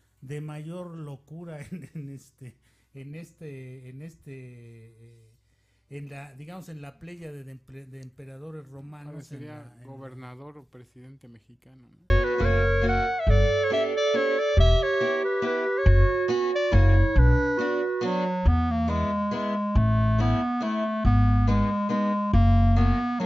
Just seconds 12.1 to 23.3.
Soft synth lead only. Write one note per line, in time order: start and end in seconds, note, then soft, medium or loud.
12.10 12.42 F#4 loud
12.41 13.08 A#4 loud
13.27 14.53 A4 loud
14.57 15.82 G4 loud
15.86 16.73 F#4 loud
16.71 17.15 E4 medium
17.16 17.59 D4 medium
17.57 18.25 F#4 medium